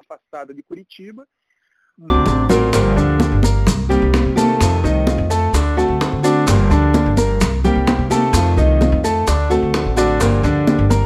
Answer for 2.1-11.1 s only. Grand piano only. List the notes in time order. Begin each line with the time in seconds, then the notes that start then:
Already playing: C3 C4 D4
2.50 A#2 A#3 A#4
2.73 A#2 A#3 A#4
2.96 D3 D4 D5
3.44 A#3 A#4 A#5
3.90 G3 G4 G5
4.37 A3 A4 A5
4.84 D#3 D#4 D#5
5.30 A3 A4 A5
5.54 D3 D4 D5
5.77 A3 A4 A5
6.24 D3 D4 D5
6.47 A#2 A#3 A#4
6.70 D3 D4 D5
7.18 A#3 A#4 A#5
7.64 G3 G4 G5
8.11 A3 A4 A5
8.57 D#3 D#4 D#5
9.04 A3 A4 A5
9.28 D3 D4 D5
9.50 A3 A4 A5
9.97 D3 D4 D5
10.20 A#2 A#3 A#4
10.44 D3 D4 D5
10.90 A#3 A#4 A#5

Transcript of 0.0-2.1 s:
afastada de Curitiba, uhum.